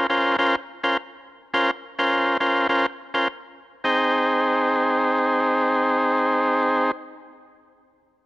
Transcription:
0.10 C#4 F4 A#4 C5
0.39 C#4 F4 A#4 C5
0.84 C#4 F4 A#4 C5
1.54 C#4 F4 A#4 C5
1.99 C#4 F4 A#4 C5
2.40 C#4 F4 A#4 C5
2.69 C#4 F4 A#4 C5
3.14 C#4 F4 A#4 C5
3.84 C4 D#4 G#4 C5

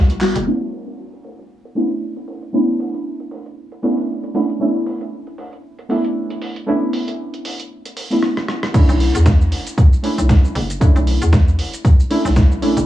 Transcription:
Already playing: B1 G3 B3 E4 F#4
0.10 closed hi-hat
0.20 A1 G3 B3 E4 F#4, clap, open hi-hat
0.36 F#1, closed hi-hat
0.46 A3 B3 C#4 D4 E4, crash
0.73 open hi-hat
0.87 closed hi-hat
1.13 closed hi-hat
1.24 open hi-hat
1.39 closed hi-hat
1.65 closed hi-hat
1.75 A3 B3 C#4 D4 E4, open hi-hat
1.91 closed hi-hat
2.17 closed hi-hat
2.28 open hi-hat
2.42 closed hi-hat
2.53 A3 B3 C#4 D4 E4
2.80 open hi-hat
2.94 closed hi-hat
3.20 closed hi-hat
3.31 open hi-hat
3.46 closed hi-hat
3.72 closed hi-hat
3.82 A3 B3 C#4 D4 E4, open hi-hat
3.98 open hi-hat
4.24 closed hi-hat
4.34 A3 B3 C#4 D4 E4, open hi-hat
4.49 closed hi-hat
4.60 A3 B3 C#4 D4 E4
4.86 open hi-hat
5.01 closed hi-hat
5.27 closed hi-hat
5.38 open hi-hat
5.53 closed hi-hat
5.79 closed hi-hat
5.89 A3 B3 C#4 D4 E4, open hi-hat
6.04 closed hi-hat
6.30 closed hi-hat
6.42 open hi-hat
6.56 closed hi-hat
6.66 A3 B3 C#4 D4 E4
6.93 open hi-hat
7.08 closed hi-hat
7.34 closed hi-hat
7.45 open hi-hat
7.60 closed hi-hat
7.86 closed hi-hat
7.97 open hi-hat
8.10 A3 B3 C#4 D4 E4, open hi-hat
8.23 cross-stick
8.37 cross-stick
8.48 cross-stick
8.63 cross-stick
8.73 A3 C#4 D4 E4, kick, closed hi-hat, crash, shaker
8.89 B1, closed hi-hat, shaker
9.00 open hi-hat
9.15 E2, closed hi-hat, shaker
9.26 kick, snare, closed hi-hat, shaker
9.41 shaker
9.52 F#1, open hi-hat
9.67 closed hi-hat, shaker
9.78 kick, closed hi-hat, shaker
9.93 shaker
10.03 A3 C#4 D4 E4, open hi-hat
10.18 B1, closed hi-hat, shaker
10.29 kick, snare, closed hi-hat, shaker
10.45 shaker
10.55 F#1, open hi-hat
10.70 closed hi-hat, shaker
10.80 A3 C#4 D4 E4, kick, closed hi-hat, shaker
10.96 B1, closed hi-hat, shaker
11.07 open hi-hat
11.22 E2, closed hi-hat, shaker
11.33 kick, snare, closed hi-hat, shaker
11.48 shaker
11.59 F#1, open hi-hat
11.73 closed hi-hat, shaker
11.85 kick, closed hi-hat, shaker
12.00 shaker
12.10 A3 C#4 D4 E4, open hi-hat
12.25 B1, snare, open hi-hat, shaker
12.36 kick, snare, closed hi-hat, shaker
12.52 shaker
12.62 A1 A3 C#4 D4 E4, open hi-hat
12.77 F#1, closed hi-hat, shaker

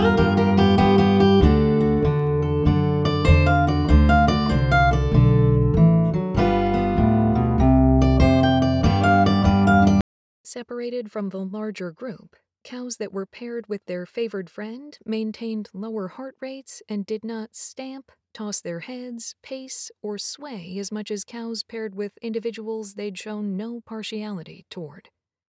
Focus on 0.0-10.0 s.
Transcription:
Already playing: E2 G2 G3 B3 F4 A#4
0.17 F2 G2 G4 A#4
0.37 G4 A#4
0.57 B3 G4
0.78 G2 B3 G4
0.98 B3 G4
1.20 G4
1.41 D2 D3 D4 F#4 A4 D5
1.80 F#4
2.02 E2 D3
2.42 A4
2.65 F#2 D3 D5
3.05 D5
3.25 E2 D3 C5
3.46 F5
3.67 F#4 D5
3.88 D2 D3 C5
4.09 F5
4.27 F#4 D5
4.49 C2 D3 C5
4.71 F5
4.91 A4 D5
5.12 B1 D3
5.74 A1 E3
6.11 F#3, muted upright bass stroke
6.35 G1 G2 G3 B3
6.39 F4 B4
6.74 B3
6.97 D2 A2
7.35 B2
7.58 C2 C3
8.02 D5
8.20 F2 C3 C5
8.43 G5
8.62 D5
8.83 G2 G3 B3 D4 D5
9.03 F5
9.26 D5
9.44 E2 G2 D5
9.67 F5
9.82 D4
9.87 D5

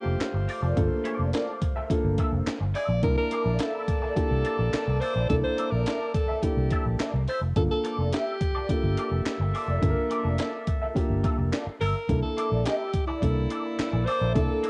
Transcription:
Already playing: A3 A#3 D4 F4 G4 A4 C5
0.06 F1, muted clean electric guitar stroke
0.21 muted clean electric guitar stroke, snare, clap, closed hi-hat
0.34 G1, muted clean electric guitar stroke
0.48 A#3 F4 A4 D5, open hi-hat
0.62 F1 A#3 F4 A4 D5
0.76 G1 A#3 D4 F4 A4, kick, closed hi-hat
1.04 A#3 F4 A4 D5, closed hi-hat
1.19 F1
1.33 A#3 F4 A4 D5, snare, clap, closed hi-hat
1.62 muted clean electric guitar stroke, kick, closed hi-hat
1.76 A#3 F4 A4 E5
1.90 A#3 D4 F4 A4, muted clean electric guitar stroke, kick, closed hi-hat
2.04 G1
2.18 A#3 F4 A4 E5, kick, closed hi-hat
2.32 F1, muted clean electric guitar stroke
2.46 muted fingered electric bass stroke, muted clean electric guitar stroke, snare, clap, closed hi-hat
2.60 G1, muted clean electric guitar stroke
2.74 A#3 F4 A4 D5 E5, open hi-hat
2.88 A#1, muted clean electric guitar stroke
3.02 C2 A#3 D4 E4 A#4 D5 A5, kick, closed hi-hat
3.17 A#4
3.31 A#3 E4 A4 D5, closed hi-hat
3.45 A#1
3.59 A#3 E4 A4 E5, snare, clap, closed hi-hat
3.88 muted clean electric guitar stroke, kick, closed hi-hat
4.02 A#3 E4 A4 D5
4.16 A#3 D4 E4 G4 A4, kick, closed hi-hat
4.31 C2
4.44 A#3 E4 A4 D5, closed hi-hat
4.59 A#1, muted clean electric guitar stroke
4.73 muted clean electric guitar stroke, snare, clap, closed hi-hat
4.87 C2, muted clean electric guitar stroke
5.01 A#3 E4 A4 C5 D5, open hi-hat
5.15 A#1 A#3 E4 A4 D5
5.29 C2 A#3 D4 E4 A4, kick, closed hi-hat
5.44 C5
5.58 A#3 E4 A4 D5, closed hi-hat
5.71 A#1 A#4
5.86 A#3 E4 A4 D5, snare, clap, closed hi-hat
6.14 A4, muted clean electric guitar stroke, kick, closed hi-hat
6.28 A#3 E4 A4 E5
6.43 A#3 D4 E4 G4 A4, muted clean electric guitar stroke, kick, closed hi-hat
6.57 C2
6.71 A#3 E4 A4 E5, kick, closed hi-hat
6.85 A#1, muted clean electric guitar stroke
6.99 A#3 E4 A4 D5, muted fingered electric bass stroke, snare, clap, closed hi-hat
7.14 C2, muted clean electric guitar stroke
7.28 A#3 E4 A4 C5 E5, open hi-hat
7.41 F1, muted clean electric guitar stroke
7.56 G1 A#3 D4 F4 A4, kick, closed hi-hat
7.71 A4
7.84 A#3 F4 A4 D5, closed hi-hat
7.98 F1
8.12 A#3 F4 G4 A4 E5, snare, clap, closed hi-hat
8.41 muted clean electric guitar stroke, kick, closed hi-hat
8.55 A#3 F4 A4 D5
8.69 A#3 D4 F4 G4 A4 E5, muted clean electric guitar stroke, kick, closed hi-hat
8.84 G1
8.97 A#3 F4 A4 D5, closed hi-hat
9.11 F1, muted clean electric guitar stroke
9.26 muted fingered electric bass stroke, muted clean electric guitar stroke, snare, clap, closed hi-hat
9.40 G1, muted clean electric guitar stroke
9.54 A#3 F4 A4 D5, open hi-hat
9.68 F1 A#3 F4 A4 D5
9.81 G1 A#3 D4 F4 A4, kick, closed hi-hat
9.89 A#4
10.10 A#3 F4 A4 D5, closed hi-hat
10.25 F1
10.38 A#3 F4 A4 D5, snare, clap, closed hi-hat
10.67 muted clean electric guitar stroke, kick, closed hi-hat
10.82 A#3 F4 A4 E5
10.95 A#3 D4 F4 G4, muted clean electric guitar stroke, kick, closed hi-hat
11.10 G1
11.23 A#3 F4 A4 E5, kick, closed hi-hat
11.38 F1, muted clean electric guitar stroke
11.52 A#3 F4 A4 D5, snare, clap, closed hi-hat
11.66 muted clean electric guitar stroke, muted fingered electric bass stroke
11.80 G1 A#3 F4 A4 A#4 E5, open hi-hat
11.95 muted clean electric guitar stroke
12.08 C2 A#3 D4 E4 A4, kick, closed hi-hat
12.22 A4
12.37 A#3 E4 A4 D5, closed hi-hat
12.52 A#1
12.65 A#3 E4 G4 A4 E5, snare, clap, closed hi-hat
12.93 muted clean electric guitar stroke, kick, closed hi-hat
13.07 A#3 E4 A4 D5
13.21 C2 A#3 D4 E4 A4 D5, muted clean electric guitar stroke, kick, closed hi-hat
13.50 A#3 E4 A4 D5, closed hi-hat
13.64 muted clean electric guitar stroke
13.78 muted clean electric guitar stroke, muted fingered electric bass stroke, snare, clap, closed hi-hat
13.92 A#1, muted clean electric guitar stroke
14.06 A#3 E4 A4 C5 D5, open hi-hat
14.21 A#1 A#3 E4 A4 D5
14.34 C2 A#3 D4 E4 A4, kick, closed hi-hat
14.63 A#3 E4 A4 D5, closed hi-hat

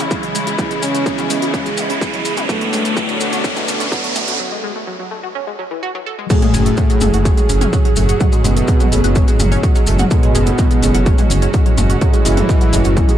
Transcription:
Already playing: C#3 E3 G#3 C#4 E4, riser
0.11 F#3, kick, closed hi-hat, maracas
0.23 F#3, closed hi-hat
0.35 G#3, open hi-hat, maracas
0.47 F#4, closed hi-hat, maracas
0.58 C#3 E3 F#3 G#3 B3, kick, closed hi-hat, mid tom, maracas
0.71 G#3, closed hi-hat, maracas
0.82 C#3 G#3 C#4, open hi-hat, maracas
0.95 G#3, closed hi-hat, maracas
1.06 F#3, kick, closed hi-hat, maracas
1.18 F#3, closed hi-hat, mid tom, maracas
1.30 C#3 E3 G#3, open hi-hat, maracas
1.42 F#4, closed hi-hat, maracas
1.54 C#4, kick, closed hi-hat, maracas
1.66 G#3, closed hi-hat, maracas
1.77 C#3, open hi-hat, mid tom, maracas
1.90 C#4, open hi-hat, maracas
2.01 F#3, kick, closed hi-hat, maracas
2.14 F#3, closed hi-hat
2.25 G#3, open hi-hat, maracas
2.37 F#4, closed hi-hat, mid tom, maracas
2.49 A2 B2 D3 F#3 A3 B3 C#4 D4, kick, closed hi-hat, maracas
2.61 G#3, closed hi-hat
2.73 G#3, open hi-hat, maracas
2.85 A3, closed hi-hat, maracas
2.97 F#3, kick, closed hi-hat, mid tom, maracas
3.08 F#3, closed hi-hat, maracas
3.20 D3 A3 B3, open hi-hat, maracas
3.32 F#4, closed hi-hat, maracas
3.44 C#4, kick, closed hi-hat, maracas
3.56 G#3, closed hi-hat, mid tom, maracas
3.68 C#3, open hi-hat, maracas
3.80 C#4, closed hi-hat, maracas
3.92 F#3, kick, closed hi-hat, maracas
4.04 F#3, closed hi-hat
4.15 A3, open hi-hat, mid tom, maracas
4.28 F#4, closed hi-hat, maracas
4.40 F#3
4.52 G#3
4.64 G#3
4.76 A3
4.87 F#3
4.99 F#3
5.11 A3
5.23 F#4
5.35 C#4
5.47 G#3
5.59 F#3
5.71 E3
5.83 F#4
5.95 F#3
6.06 A4
6.19 G#3
6.30 A2 F#3 A3 C#4 F#4 G#4, kick, closed hi-hat, crash, maracas
6.42 G#3 G#4, closed hi-hat, mid tom
6.54 F#1 G#3 G#4, open hi-hat, maracas
6.66 A3 A4, closed hi-hat, maracas
6.77 F#3 F#4, kick, closed hi-hat, maracas
6.90 F#3 F#4, closed hi-hat, maracas
7.01 F#1 A2 F#3 A3 G#4 A4, open hi-hat, mid tom, maracas
7.13 F#1 F#4 F#5, closed hi-hat, maracas
7.25 C#4 C#5, kick, closed hi-hat, maracas
7.37 G#3 G#4, closed hi-hat, maracas
7.49 F#1 C#3 C#4, open hi-hat, maracas
7.61 C#4 C#5, closed hi-hat, mid tom, maracas
7.73 F#3 F#4, kick, closed hi-hat, maracas
7.85 F#3 F#4, closed hi-hat
7.96 F#1 A3 A4, open hi-hat, maracas
8.09 F#4 F#5, closed hi-hat, maracas
8.20 A2 F#3 G#3 F#4, kick, closed hi-hat, mid tom, maracas
8.32 G#3 G#4, closed hi-hat, maracas
8.44 F#1 B2 G#3 B3 G#4, open hi-hat, maracas
8.56 A3 A4, closed hi-hat, maracas
8.68 F#3 F#4, kick, closed hi-hat, maracas
8.80 F#3 F#4, closed hi-hat, mid tom, maracas
8.92 F#1 A2 F#3 G#3 A3 A4, open hi-hat, maracas
9.04 F#1 F#4 F#5, closed hi-hat, maracas
9.15 C#4 C#5, kick, closed hi-hat, maracas
9.28 G#3 G#4, closed hi-hat, maracas
9.40 F#1 C#3 C#4, open hi-hat, mid tom, maracas
9.52 C#4 C#5, open hi-hat, maracas
9.63 F#3 F#4, kick, closed hi-hat, maracas
9.75 F#3 F#4, closed hi-hat, maracas
9.87 F#1 A3 A4, open hi-hat, maracas
9.98 F#4 F#5, closed hi-hat, mid tom, maracas
10.11 A2 B2 F#3 G#3 B3 F#4, kick, closed hi-hat, maracas
10.23 G#3 G#4, closed hi-hat
10.35 F#1 G#3 G#4, open hi-hat, maracas
10.46 A3 A4, closed hi-hat, maracas
10.58 F#3 F#4, kick, closed hi-hat, mid tom, maracas
10.71 F#3 F#4, closed hi-hat, maracas
10.82 F#1 A2 F#3 G#3 A3 A4, open hi-hat, maracas
10.94 F#1 F#4 F#5, closed hi-hat, maracas
11.06 C#4 C#5, kick, closed hi-hat, maracas
11.18 G#3 G#4, closed hi-hat, mid tom, maracas
11.30 F#1 C#3 C#4, open hi-hat, maracas
11.42 C#4 C#5, closed hi-hat, maracas
11.54 F#3 F#4, kick, closed hi-hat, maracas
11.66 F#3 F#4, closed hi-hat
11.78 F#1 A3 A4, open hi-hat, mid tom, maracas
11.90 F#4 F#5, closed hi-hat, maracas
12.01 A2 F#3 G#3 F#4, kick, closed hi-hat, maracas
12.13 G#3 G#4, closed hi-hat, maracas
12.25 F#1 E3 G#3 E4 G#4, open hi-hat, maracas
12.37 A3 A4, closed hi-hat, mid tom, maracas
12.49 F#3 F#4, kick, closed hi-hat, maracas
12.61 F#3 F#4, closed hi-hat, maracas
12.73 F#1 A2 F#3 G#3 A3 A4, open hi-hat, maracas
12.84 F#1 F#4 F#5, closed hi-hat, maracas
12.97 C#4 C#5, kick, closed hi-hat, mid tom, maracas
13.09 G#3 G#4, closed hi-hat, maracas

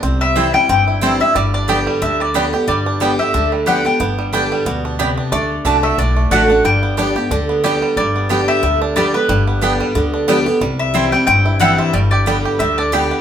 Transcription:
Already playing: G3
0.03 C2 C3 C4
0.21 G3 E5
0.36 E3 G3 C4 E4 C5 G5
0.54 G3 C4 E4 G5
0.69 G1 G2 C4 G5
0.87 E4
1.01 E3 G3 C4 E4 C5 G5
1.20 C4 E4 E5
1.35 G1 G2 G3 D5
1.54 D4 D5
1.68 D3 G3 B3 G4 D5 G5
1.87 G3
2.02 D2 D3 D4 E5
2.20 G3 D5
2.34 D3 G3 B3 G4 D5 G5
2.53 B3 G4
2.68 G1 G2 G3 D5
2.86 D4
3.00 D3 G3 B3 G4 D5 G5
3.19 B3 G4 E5
3.34 D2 D3 D4
3.52 G3
3.66 D3 G3 B3 G4 D5 F#5 G5
3.85 B3 D4 G4 G5
4.00 G1 G2 B3
4.19 G3
4.33 D3 G3 B3 D4 G4 D5 G5
4.52 G3
4.66 D2 B2 B3
4.85 D4
4.99 C3 B3 G4 D5 G5
5.17 D4
5.32 D2 D3 A3 D5
5.65 C2 D3 A3 D4 F#4 D5 A5
5.83 A3 E5
5.98 B1 A2 D4 D5
6.16 A3
6.31 A1 D3 A3 D4 F#4 D5 F#5 A5
6.50 D4 F#4
6.64 G1 G2 G3 G5
6.83 B3
6.97 D3 G3 B3 D4 G4 D5 G5
7.16 B3 G4
7.30 D2 D3 D4
7.49 B3
7.64 D3 G3 B3 G4 D5 G5
7.82 G3
7.96 G1 G2 G3 D5
8.16 B3
8.29 D3 G3 B3 D4 G4 D5 G5
8.48 G4 E5
8.63 D2 D3 G3
8.82 D4
8.96 D3 G3 B3 G4 D5 G5
9.14 B3 G4 B4
9.29 G1 G2 G3
9.47 B3
9.61 D3 G3 B3 D4 G4 D5 G5
9.80 G3
9.95 D2 D3 B3
10.14 D4
10.28 D3 G3 B3 G4 D5 G5
10.46 B3 G4
10.61 C2 C3 G3
10.79 E5
10.94 E3 G3 C4 E4 C5 G5
11.12 G3 C4 E4 G5
11.27 G1 G2 C4 G5
11.46 E4
11.60 E3 G3 C4 E4 C5 F#5 G5
11.78 C4 E5
11.93 G1 G2 G3 D5
12.11 G4 D5
12.26 D3 G3 B3 G4 D5 G5
12.45 G4
12.59 D2 D3 G3 E5
12.78 D4 D5
12.92 D3 G3 B3 G4 D5 G5
13.11 B3

